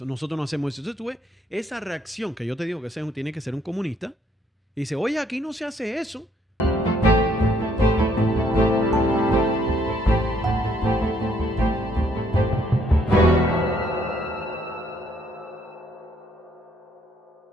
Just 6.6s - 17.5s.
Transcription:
6.60 6.99 C3 loud
6.60 7.00 G3 medium
6.60 6.99 A3 loud
6.60 6.99 F4 medium
6.64 6.87 F2 medium
6.64 taiko low medium
6.85 6.92 F2 medium
6.85 6.92 A3 medium
6.85 6.92 F4 medium
6.85 6.92 A4 medium
7.02 7.11 A1 medium
7.02 7.26 A2 medium
7.02 7.11 A2 medium
7.02 9.90 C3 medium
7.02 9.90 G3 medium
7.02 9.91 A3 medium
7.02 7.21 A3 medium
7.02 9.91 E4 medium
7.02 7.21 G4 medium
7.02 7.21 C5 medium
7.02 12.70 A5 medium
7.02 taiko medium
7.40 7.49 A1 medium
7.40 7.49 A2 medium
7.40 7.48 A3 medium
7.40 7.64 A3 medium
7.40 7.49 C4 medium
7.40 7.49 G4 medium
7.40 taiko low medium
7.60 7.67 A2 medium
7.60 7.68 A3 medium
7.60 7.69 E4 medium
7.60 7.69 A4 soft
7.78 7.87 A1 medium
7.78 7.87 A2 medium
7.78 8.02 A2 medium
7.78 7.96 A3 medium
7.78 7.97 G4 medium
7.78 7.97 C5 medium
7.78 12.70 B5 soft
7.78 taiko medium
7.97 8.05 A2 medium
7.97 8.06 A3 medium
7.97 8.06 E4 soft
7.97 8.06 A4 medium
7.97 taiko low medium
8.17 8.25 A1 soft
8.17 8.25 A2 soft
8.17 8.40 A2 medium
8.17 8.25 A3 medium
8.17 8.25 C4 medium
8.17 8.27 G4 soft
8.35 8.43 A2 medium
8.35 8.44 A3 soft
8.35 8.44 E4 soft
8.35 8.45 A4 soft
8.35 taiko low soft
8.54 8.63 A1 medium
8.54 8.62 A2 medium
8.54 8.73 A3 medium
8.54 8.78 A3 soft
8.54 8.73 G4 medium
8.54 8.73 C5 medium
8.54 12.69 C6 soft
8.54 taiko medium
8.92 9.01 A1 soft
8.92 9.00 A2 soft
8.92 9.16 A2 soft
8.92 9.01 A3 soft
8.92 9.02 C4 soft
8.92 9.01 G4 soft
8.92 11.17 A5 soft
8.92 taiko low medium
9.11 9.19 A2 soft
9.11 9.20 A3 soft
9.11 9.21 E4 soft
9.11 9.20 A4 soft
9.30 9.38 A1 medium
9.30 9.38 A2 medium
9.30 9.53 A2 medium
9.30 9.49 A3 soft
9.30 9.49 G4 soft
9.30 9.49 C5 medium
9.30 taiko medium
9.68 9.91 A2 soft
9.68 taiko low medium
9.86 9.94 A2 soft
9.86 9.95 A3 soft
9.86 9.97 E4 soft
9.86 9.96 A4 soft
10.05 10.14 A1 medium
10.05 10.13 A2 medium
10.05 10.30 A2 medium
10.05 12.74 C3 medium
10.05 12.75 G3 medium
10.05 10.24 A3 soft
10.05 12.75 A3 soft
10.05 12.75 E4 medium
10.05 10.25 G4 medium
10.05 10.25 C5 soft
10.05 taiko medium
10.44 10.52 A1 soft
10.44 10.52 A2 soft
10.44 10.67 A3 soft
10.44 10.53 A3 soft
10.44 10.53 C4 soft
10.44 10.53 G4 soft
10.44 12.68 F#5 soft
10.44 taiko low medium
10.63 10.70 A2 soft
10.63 10.71 A3 soft
10.63 10.72 E4 soft
10.63 10.72 A4 soft
10.82 10.90 A1 soft
10.82 10.89 A2 medium
10.82 11.05 A2 soft
10.82 11.01 A3 soft
10.82 11.01 G4 soft
10.82 11.01 C5 medium
10.82 taiko medium
11.00 11.08 A2 soft
11.00 11.10 A3 soft
11.00 11.10 E4 soft
11.00 11.10 A4 soft
11.00 taiko low soft
11.20 11.28 A1 soft
11.20 11.27 A2 soft
11.20 11.44 A2 medium
11.20 11.28 A3 soft
11.20 11.28 C4 soft
11.20 11.29 G4 soft
11.39 11.47 A2 soft
11.39 11.47 A3 soft
11.39 11.47 E4 soft
11.39 11.49 A4 soft
11.39 taiko low soft
11.58 11.66 A1 soft
11.58 11.66 A2 soft
11.58 11.82 A3 soft
11.58 11.77 A3 soft
11.58 11.77 G4 medium
11.58 11.76 C5 soft
11.58 taiko medium
11.96 12.04 A1 soft
11.96 12.04 A2 soft
11.96 12.20 A2 soft
11.96 12.04 A3 soft
11.96 12.04 C4 soft
11.96 12.05 G4 soft
11.96 taiko low medium
12.15 12.23 A2 soft
12.15 12.24 A3 soft
12.15 12.23 E4 soft
12.15 12.24 A4 soft
12.34 12.42 A1 soft
12.34 12.57 A2 medium
12.34 12.42 A2 soft
12.34 12.52 A3 soft
12.34 12.52 G4 soft
12.34 12.52 C5 soft
12.34 taiko low-mid medium
12.53 taiko mid medium
12.72 12.95 A2 soft
12.72 taiko mid medium
12.91 12.99 A2 soft
12.91 12.99 A3 soft
12.91 13.00 E4 soft
12.91 12.99 A4 soft
12.91 taiko low medium
13.10 13.53 E1 medium
13.10 13.53 E2 medium
13.10 13.45 B2 medium
13.10 13.45 E3 medium
13.10 13.53 G3 medium
13.10 13.46 G3 medium
13.10 13.45 F#4 medium
13.10 13.53 F#4 medium
13.10 13.53 B4 medium
13.10 15.72 E6 medium
13.10 14.96 F6 medium
13.10 14.20 B6 medium
13.10 tam-tam medium

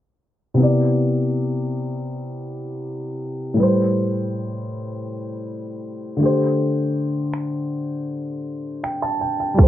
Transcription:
0.54 3.52 C3 medium
0.54 3.54 B3 medium
0.60 3.55 E4 medium
0.60 3.57 D5 medium
3.54 6.15 A2 medium
3.54 6.16 G3 medium
3.60 6.18 B4 medium
3.60 6.19 C5 medium
6.17 9.15 D3 medium
6.17 9.16 A3 medium
6.23 9.18 G4 medium
6.23 9.19 C5 medium
7.34 finger snap medium
8.84 9.01 G5 medium
8.84 finger snap loud
9.02 9.20 A5 medium
9.21 9.38 G5 medium
9.40 9.67 G5 medium
9.54 9.67 G3 medium
9.54 9.67 F4 medium
9.59 9.67 A4 medium
9.59 kick loud
9.63 9.67 C5 medium

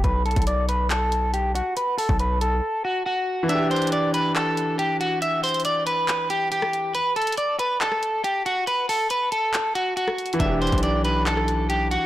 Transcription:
0.04 0.35 B1 loud
0.04 0.22 B4 medium
0.04 kick loud
0.04 closed hi-hat medium
0.26 0.43 A4 medium
0.26 closed hi-hat soft
0.31 closed hi-hat medium
0.36 1.62 B1 loud
0.36 kick loud
0.36 closed hi-hat medium
0.42 closed hi-hat medium
0.47 0.65 D5 medium
0.47 closed hi-hat medium
0.69 0.86 B4 medium
0.69 closed hi-hat medium
0.90 1.31 A4 medium
0.90 clap loud
0.90 closed hi-hat medium
1.12 closed hi-hat medium
1.34 1.51 G4 medium
1.34 closed hi-hat medium
1.55 1.73 F#4 medium
1.55 closed hi-hat medium
1.77 1.94 B4 medium
1.77 closed hi-hat medium
1.98 2.16 A4 loud
1.98 open hi-hat medium
2.09 2.61 B1 loud
2.09 kick loud
2.19 2.37 B4 medium
2.19 closed hi-hat medium
2.41 2.82 A4 medium
2.41 closed hi-hat medium
2.85 3.02 F#4 medium
3.06 3.47 F#4 medium
3.43 6.87 E3 medium
3.49 6.90 D4 medium
3.49 3.67 E5 medium
3.49 closed hi-hat medium
3.55 6.93 G4 medium
3.71 3.89 C5 medium
3.71 closed hi-hat soft
3.76 closed hi-hat medium
3.82 closed hi-hat medium
3.87 closed hi-hat medium
3.92 4.10 D5 medium
3.92 closed hi-hat medium
4.14 4.32 B4 medium
4.14 closed hi-hat medium
4.36 4.76 A4 medium
4.36 clap loud
4.36 closed hi-hat medium
4.57 closed hi-hat medium
4.79 4.96 G4 medium
4.79 closed hi-hat medium
5.01 5.18 F#4 medium
5.01 closed hi-hat medium
5.22 5.40 E5 medium
5.22 closed hi-hat medium
5.44 5.61 C5 medium
5.44 closed hi-hat soft
5.44 open hi-hat medium
5.49 closed hi-hat medium
5.54 closed hi-hat medium
5.60 closed hi-hat medium
5.65 5.83 D5 medium
5.65 closed hi-hat medium
5.87 6.27 B4 medium
5.87 closed hi-hat medium
6.08 clap loud
6.08 closed hi-hat medium
6.30 6.48 G4 medium
6.30 closed hi-hat medium
6.52 6.92 G4 medium
6.52 closed hi-hat medium
6.62 cross-stick loud
6.73 closed hi-hat medium
6.95 7.12 B4 medium
6.95 closed hi-hat medium
7.16 7.34 A4 medium
7.16 closed hi-hat soft
7.22 closed hi-hat medium
7.27 closed hi-hat medium
7.32 closed hi-hat medium
7.37 7.55 D5 medium
7.37 closed hi-hat medium
7.59 7.77 B4 medium
7.59 closed hi-hat medium
7.81 8.22 A4 medium
7.81 clap loud
7.81 closed hi-hat medium
7.92 cross-stick medium
8.03 closed hi-hat medium
8.24 8.42 G4 medium
8.24 closed hi-hat medium
8.46 8.63 F#4 medium
8.46 closed hi-hat medium
8.67 8.85 B4 medium
8.67 closed hi-hat medium
8.89 9.07 A4 medium
8.89 open hi-hat medium
9.10 9.28 B4 medium
9.10 closed hi-hat medium
9.32 9.73 A4 medium
9.32 closed hi-hat medium
9.54 clap loud
9.54 closed hi-hat medium
9.75 9.93 F#4 medium
9.75 closed hi-hat medium
9.97 10.37 F#4 medium
9.97 closed hi-hat medium
10.08 cross-stick loud
10.18 closed hi-hat medium
10.26 closed hi-hat medium
10.33 12.06 E3 medium
10.33 closed hi-hat medium
10.39 10.71 E1 loud
10.39 12.06 D4 medium
10.39 10.58 E5 medium
10.39 kick loud
10.39 closed hi-hat medium
10.45 12.06 G4 medium
10.62 10.79 C5 medium
10.62 closed hi-hat soft
10.67 closed hi-hat medium
10.72 11.98 B1 loud
10.72 kick medium
10.72 closed hi-hat medium
10.78 closed hi-hat medium
10.83 11.01 D5 medium
10.83 closed hi-hat medium
11.05 11.22 B4 medium
11.05 closed hi-hat medium
11.26 11.67 A4 medium
11.26 clap loud
11.26 closed hi-hat medium
11.37 cross-stick medium
11.48 closed hi-hat medium
11.70 11.87 G4 medium
11.70 closed hi-hat medium
11.91 12.06 F#4 medium
11.91 closed hi-hat medium

